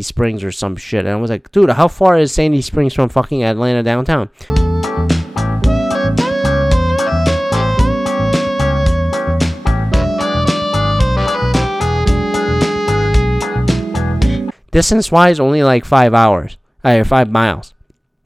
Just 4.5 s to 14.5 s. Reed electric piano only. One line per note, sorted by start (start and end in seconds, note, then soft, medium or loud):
4.50 5.59 G3 medium
4.50 5.60 B3 medium
4.50 5.61 C#4 medium
5.62 7.74 G3 medium
5.62 7.75 B3 medium
5.62 7.76 C#4 medium
7.77 9.89 G3 medium
7.77 9.89 B3 medium
7.77 9.90 C#4 medium
9.92 12.03 F#3 medium
9.92 12.04 G#3 medium
9.92 12.05 D4 medium
12.06 13.64 F#3 medium
12.06 13.65 G#3 medium
12.06 13.66 D4 medium
13.68 14.21 F#3 soft
13.68 14.22 G#3 soft
13.68 14.22 E4 medium
14.21 14.51 G3 medium
14.21 14.51 B3 medium
14.21 14.51 C#4 medium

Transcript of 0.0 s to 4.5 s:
Springs or some shit. And I was like, dude, how far is Sandy Springs from fucking Atlanta downtown?